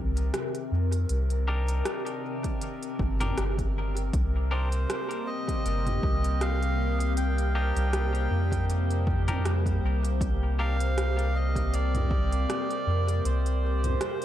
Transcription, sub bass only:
0.00 0.31 C2 medium
0.72 1.06 F2 loud
1.10 1.82 C2 loud
2.99 3.33 G1 loud
3.38 4.10 G1 medium
4.13 4.86 C2 loud
5.65 5.99 G1 medium
6.03 7.72 C2 medium
7.76 8.28 C2 medium
8.31 9.80 F2 loud
9.83 12.46 C2 medium
12.87 13.21 F2 loud
13.25 13.98 C2 loud

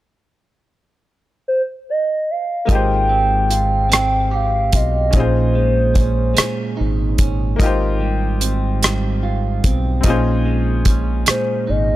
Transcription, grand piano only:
2.65 5.08 A#3 medium
2.65 5.09 D#4 soft
2.70 5.11 F4 soft
2.70 5.12 G4 medium
2.75 5.13 C5 medium
5.11 7.53 C#4 medium
5.11 7.55 D#4 medium
5.16 7.56 F4 soft
5.16 7.57 G#4 soft
5.20 7.58 C5 medium
7.56 9.99 A#3 medium
7.56 10.00 D#4 medium
7.61 10.01 F4 medium
7.61 10.02 G4 medium
7.66 10.03 C5 medium
10.01 10.09 C4 medium
10.01 11.96 D#4 medium
10.05 11.96 C#4 medium
10.05 11.96 F4 medium
10.05 11.96 G#4 medium
10.10 11.96 C5 medium

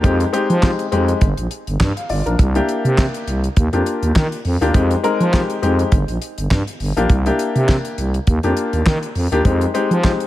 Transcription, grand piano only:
0.03 0.25 G#3 medium
0.03 0.26 C4 medium
0.03 0.26 D#4 medium
0.03 0.26 G4 loud
0.33 0.55 G#3 medium
0.33 0.55 C4 medium
0.33 0.55 D#4 medium
0.33 0.55 G4 loud
0.62 0.84 G#3 medium
0.62 0.85 C4 medium
0.62 0.85 D#4 medium
0.62 0.85 G4 medium
0.92 1.21 G#3 medium
0.92 1.21 C4 medium
0.92 1.22 D#4 medium
0.92 1.22 G4 medium
1.97 2.09 F5 medium
2.10 2.26 F4 medium
2.10 2.25 D5 medium
2.26 2.54 D4 medium
2.26 2.54 A#4 medium
2.55 3.38 A#3 medium
2.55 3.38 D4 medium
2.55 3.39 E4 medium
2.55 3.39 G4 loud
3.73 4.35 A#3 medium
3.73 4.35 D4 medium
3.73 4.35 F4 medium
3.73 4.36 G4 medium
4.61 4.71 A#3 medium
4.61 4.71 D4 medium
4.61 4.71 F4 medium
4.61 4.71 G4 loud
4.74 4.96 G#3 medium
4.74 4.96 C4 medium
4.74 4.96 D#4 medium
4.74 4.97 G4 loud
5.03 5.26 G#3 loud
5.03 5.26 C4 medium
5.03 5.26 D#4 medium
5.03 5.26 A#4 loud
5.33 5.55 G#3 medium
5.33 5.55 C4 medium
5.33 5.55 D#4 medium
5.33 5.55 G4 medium
5.62 5.92 G#3 medium
5.62 5.92 C4 medium
5.62 5.92 D#4 medium
5.62 5.92 G4 medium
6.96 7.10 A#3 loud
6.96 7.10 D4 medium
6.96 7.10 F4 medium
6.96 7.10 G4 loud
7.26 8.09 A#3 medium
7.26 8.09 D4 medium
7.26 8.09 E4 medium
7.26 8.09 G4 loud
8.44 9.06 A#3 medium
8.44 9.06 D4 medium
8.44 9.06 F4 medium
8.44 9.06 G4 medium
9.32 9.41 A#3 loud
9.32 9.41 D4 medium
9.32 9.41 F4 medium
9.32 9.42 G4 loud
9.45 9.67 G#3 medium
9.45 9.67 C4 medium
9.45 9.67 D#4 medium
9.45 9.67 G4 medium
9.74 9.96 G#3 medium
9.74 9.96 C4 medium
9.74 9.96 D#4 medium
9.74 9.97 G4 loud
10.03 10.26 G#3 medium
10.03 10.26 C4 medium
10.03 10.26 D#4 medium
10.03 10.26 G4 medium

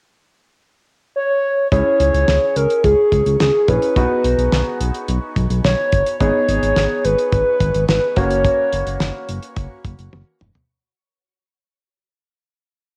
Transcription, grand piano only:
1.72 3.64 C#4 medium
1.72 3.64 E4 medium
1.72 3.64 G#4 medium
3.68 3.96 C#4 soft
3.68 3.96 E4 soft
3.68 3.96 G#4 medium
3.96 6.17 B3 medium
3.96 6.17 D#4 medium
3.96 6.17 F#4 medium
6.20 8.13 B3 medium
6.20 8.13 D#4 medium
6.20 8.13 G#4 medium
8.17 10.37 A#3 medium
8.17 10.37 C#4 medium
8.17 10.37 F#4 medium

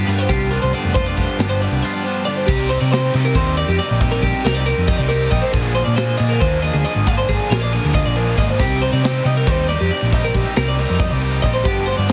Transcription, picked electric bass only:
0.08 0.26 G2 loud
0.29 0.57 C2 loud
0.63 0.72 C2 medium
0.84 1.12 F1 medium
1.18 1.27 F1 medium
1.39 1.67 G1 loud
1.71 1.81 C2 medium
2.48 2.76 C2 loud
2.81 3.09 C3 medium
3.14 3.33 C3 medium
3.35 3.63 D#2 medium
3.68 3.78 F2 loud
3.90 4.18 A#1 medium
4.23 4.32 A#1 medium
4.44 4.72 C2 loud
4.78 4.96 F2 medium
4.99 5.27 C2 loud
5.32 5.41 A#1 loud
5.53 5.81 A#1 loud
5.87 6.15 A#2 medium
6.20 6.38 A#2 medium
6.42 6.69 D#2 medium
6.74 6.83 D2 medium
6.96 7.24 G#1 medium
7.29 7.38 G#1 medium
7.50 7.78 A#1 loud
7.84 8.02 D2 medium
8.06 8.33 A#1 loud
8.38 8.61 G#1 loud
8.60 8.87 C2 loud
8.93 9.20 C3 medium
9.25 9.44 C3 loud
9.47 9.75 D#2 loud
9.81 9.90 F2 medium
10.02 10.30 A#1 medium
10.35 10.44 A#1 medium
10.57 10.85 C2 loud
10.90 11.08 F2 medium
11.12 11.39 C2 loud
11.44 11.65 A#1 loud
11.65 11.93 G1 medium
11.98 12.12 G2 medium

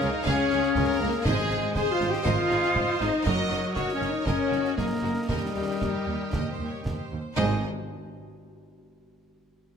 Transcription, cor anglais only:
0.00 0.25 F5 medium
0.28 1.24 F5 loud
1.26 1.75 D#5 medium
1.76 3.23 D#5 loud
3.26 3.75 D#5 medium
3.76 4.25 D#5 medium
4.27 4.76 D#5 medium
4.78 5.28 D#5 medium
5.30 7.08 D#5 medium
7.36 7.57 D#5 medium

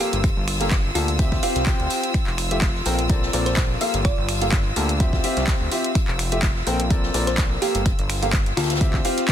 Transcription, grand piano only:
0.00 0.17 A#3 medium
0.00 0.17 G4 medium
0.00 0.17 A4 medium
0.00 0.17 F5 medium
0.61 0.70 A#3 medium
0.61 0.70 G4 medium
0.61 0.70 A4 medium
0.61 0.70 F5 medium
0.95 1.07 A#3 medium
0.95 1.07 G4 medium
0.95 1.07 A4 medium
0.95 1.07 A5 medium
1.19 1.40 C4 medium
1.19 1.40 F4 medium
1.19 1.40 G4 medium
1.19 1.40 E5 medium
1.43 1.60 C4 loud
1.43 1.60 F4 medium
1.43 1.60 G4 medium
1.43 1.60 F5 loud
1.67 2.13 C4 loud
1.67 2.13 F4 medium
1.67 2.13 G4 medium
1.67 2.13 G5 loud
2.51 2.61 A3 medium
2.51 2.61 F4 medium
2.51 2.61 G4 medium
2.51 2.61 E5 medium
2.86 2.97 C4 medium
2.86 2.97 A4 medium
2.86 2.97 A#4 medium
2.86 2.97 G5 medium
3.10 3.31 C4 medium
3.10 3.31 A4 medium
3.10 3.31 A#4 medium
3.10 3.31 D5 medium
3.33 3.78 C4 medium
3.33 3.78 A4 medium
3.33 3.78 A#4 medium
3.33 3.78 D5 loud
3.81 3.98 A#3 medium
3.81 3.98 G4 medium
3.81 3.98 A4 medium
3.81 3.98 F5 medium
4.42 4.51 A#3 medium
4.42 4.51 G4 medium
4.42 4.51 A4 medium
4.42 4.51 F5 medium
4.76 4.88 A#3 medium
4.76 4.88 G4 medium
4.76 4.88 A4 medium
4.76 4.88 A5 medium
5.00 5.21 C4 medium
5.00 5.21 F4 medium
5.00 5.21 G4 medium
5.00 5.21 E5 medium
5.24 5.69 C4 medium
5.24 5.69 F4 medium
5.24 5.69 G4 medium
5.24 5.69 E5 loud
5.71 5.89 C4 medium
5.71 5.89 F4 medium
5.71 5.89 G4 medium
5.71 5.89 E5 medium
6.32 6.42 A3 medium
6.32 6.42 F4 medium
6.32 6.42 G4 medium
6.32 6.42 E5 medium
6.67 6.78 C4 medium
6.67 6.78 A4 medium
6.67 6.78 A#4 medium
6.67 6.78 G5 medium
6.90 7.12 C4 medium
6.90 7.12 A4 medium
6.90 7.12 A#4 medium
6.90 7.12 D5 medium
7.14 7.59 C4 medium
7.14 7.59 A4 medium
7.14 7.59 A#4 medium
7.14 7.59 D5 loud
7.62 7.79 A#3 medium
7.62 7.79 G4 medium
7.62 7.79 A4 medium
7.62 7.79 F5 medium
8.22 8.32 A#3 medium
8.22 8.32 G4 medium
8.22 8.32 A4 medium
8.22 8.32 F5 medium
8.57 8.68 A#3 medium
8.57 8.68 G4 medium
8.57 8.69 A4 medium
8.57 8.68 A5 medium
8.81 9.02 C4 medium
8.81 9.02 F4 medium
8.81 9.02 G4 medium
8.81 9.02 E5 medium
9.05 9.22 C4 loud
9.05 9.22 F4 medium
9.05 9.22 G4 medium
9.05 9.22 F5 loud
9.29 9.32 C4 loud
9.29 9.32 F4 medium
9.29 9.32 G4 medium
9.29 9.32 G5 loud

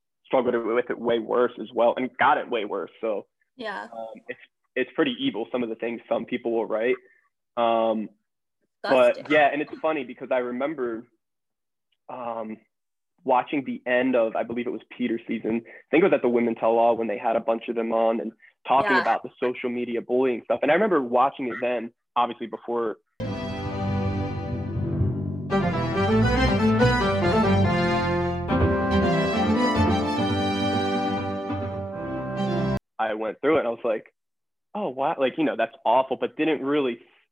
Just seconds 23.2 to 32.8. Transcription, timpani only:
23.27 23.33 G2 soft
23.34 23.41 G2 soft
23.42 23.49 G2 soft
23.50 23.56 G2 soft
23.58 23.64 G2 soft
23.65 23.72 G2 medium
23.74 23.80 G2 medium
23.81 23.87 G2 medium
23.89 23.96 G2 medium
23.97 24.04 G2 medium
24.05 24.11 G2 medium
24.12 24.20 G2 medium
24.21 24.27 G2 medium
24.28 24.36 G2 medium
24.37 24.43 G2 medium
24.44 24.51 G2 medium
24.52 24.58 G2 medium
24.60 24.67 G2 medium
24.68 24.75 G2 loud
24.76 24.83 G2 medium
24.84 24.91 G2 loud
24.92 24.99 G2 loud
25.00 25.07 G2 loud

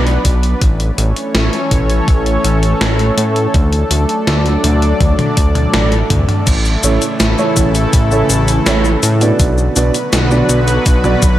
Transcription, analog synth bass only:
0.00 0.18 B1 medium
0.25 0.55 B1 medium
0.62 0.91 A1 loud
0.98 1.13 A1 loud
1.35 1.50 A1 medium
1.71 2.01 A1 medium
2.08 2.38 A1 medium
2.45 2.74 A1 medium
2.81 3.11 A1 medium
3.18 3.47 A2 medium
3.54 3.84 D2 medium
3.91 4.06 D2 medium
4.27 4.57 D2 loud
4.64 4.94 D2 medium
5.01 5.15 D2 medium
5.37 5.67 D2 medium
5.74 6.03 A1 medium
6.10 6.25 D2 loud
6.47 6.77 A1 loud
6.84 6.98 A1 loud
7.20 7.35 A1 medium
7.57 7.86 A1 medium
7.93 8.23 A1 medium
8.30 8.60 A1 medium
8.66 8.96 A1 medium
9.03 9.33 A2 medium
9.40 9.69 B1 medium
9.76 9.91 B1 medium
10.13 10.42 B1 loud
10.49 10.79 B1 loud
10.86 11.16 B1 medium
11.23 11.38 B1 medium

